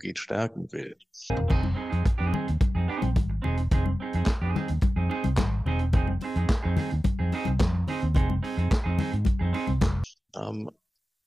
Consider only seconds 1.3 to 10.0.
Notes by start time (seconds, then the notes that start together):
Already playing: F3 C4 D#4 F4 A#4 F5
1.35 E1, muted clean electric guitar stroke, floor tom
1.48 F1 C4 D#4 G#4, kick, crash, low conga
1.62 muted clean electric guitar stroke, high conga
1.75 C4 D#4 G#4
1.90 F2 C4 D#4 G#4, closed hi-hat
2.04 muted clean electric guitar stroke, muted fingered electric bass stroke, kick, closed hi-hat, muted conga
2.18 F2 C4 D#4 G#4
2.33 C4 D#4 G#4, muted conga, high conga, low conga
2.48 D#2, muted clean electric guitar stroke, closed hi-hat
2.61 muted fingered electric bass stroke, muted clean electric guitar stroke, kick, closed hi-hat, high conga
2.75 F2 C4 D#4 G#4
2.88 C4 D#4 G#4
3.02 A#1, muted clean electric guitar stroke, closed hi-hat, high conga
3.16 G#1, muted clean electric guitar stroke, kick, closed hi-hat, muted conga, high conga
3.30 muted clean electric guitar stroke
3.42 E1 C4 D#4 G#4, muted conga, low conga
3.57 muted clean electric guitar stroke, closed hi-hat
3.71 F1 C4 D#4 G#4, kick, closed hi-hat, muted conga, low conga
3.85 muted clean electric guitar stroke, high conga
4.00 C4 D#4 G#4
4.13 F2 C4 D#4 G#4, closed hi-hat
4.26 muted fingered electric bass stroke, muted clean electric guitar stroke, kick, snare, clap, closed hi-hat
4.42 F2 C4 D#4 G#4
4.54 C4 D#4 G#4, snare, high conga, low conga
4.68 D#2, muted clean electric guitar stroke, closed hi-hat
4.81 muted fingered electric bass stroke, muted clean electric guitar stroke, kick, closed hi-hat, muted conga, high conga
4.96 F2 C4 D#4 G#4
5.09 C4 D#4 G#4, muted conga
5.24 C2, muted clean electric guitar stroke, closed hi-hat, high conga
5.37 G#1, muted clean electric guitar stroke, kick, snare, clap, closed hi-hat, muted conga, high conga
5.52 muted clean electric guitar stroke
5.65 E1 C4 D#4 G#4, low conga
5.79 muted clean electric guitar stroke, closed hi-hat
5.93 F1 C4 D#4 G#4, kick, closed hi-hat, muted conga, low conga
6.07 muted clean electric guitar stroke, high conga
6.20 C4 D#4 G#4, open hi-hat, muted conga
6.35 F2 C4 D#4 G#4, closed hi-hat
6.49 muted fingered electric bass stroke, kick, snare, clap, closed hi-hat, muted conga
6.63 F2 C4 D#4 G#4
6.77 C4 D#4 G#4, snare, open hi-hat, high conga, low conga
6.91 D#2, muted clean electric guitar stroke, closed hi-hat
7.04 muted fingered electric bass stroke, muted clean electric guitar stroke, kick, closed hi-hat, muted conga, high conga
7.19 F2 C4 D#4 G#4
7.32 C4 D#4 G#4, open hi-hat, muted conga
7.45 C2, muted clean electric guitar stroke, closed hi-hat, high conga
7.60 F2, muted clean electric guitar stroke, kick, snare, clap, closed hi-hat, muted conga, high conga
7.75 muted clean electric guitar stroke
7.87 C4 D#4 G#4, open hi-hat, low conga
8.01 D#2, muted clean electric guitar stroke, closed hi-hat
8.14 F1 C4 D#4 G#4, kick, closed hi-hat, muted conga, low conga
8.29 muted clean electric guitar stroke, high conga
8.43 C4 D#4 G#4, open hi-hat
8.57 F2 C4 D#4 G#4, closed hi-hat
8.70 muted clean electric guitar stroke, muted fingered electric bass stroke, kick, snare, clap, closed hi-hat, muted conga
8.84 F2 C4 D#4 G#4
8.98 C4 D#4 G#4, open hi-hat, high conga, low conga
9.12 G#2, muted clean electric guitar stroke, closed hi-hat
9.25 muted clean electric guitar stroke, muted fingered electric bass stroke, kick, closed hi-hat, muted conga, high conga
9.39 F2 C4 D#4 G#4
9.53 C4 D#4 G#4, open hi-hat, muted conga
9.67 C2, muted clean electric guitar stroke, closed hi-hat, high conga
9.81 F1, muted clean electric guitar stroke, kick, snare, clap, closed hi-hat, high conga
9.95 muted clean electric guitar stroke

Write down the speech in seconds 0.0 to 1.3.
geht, stärken will.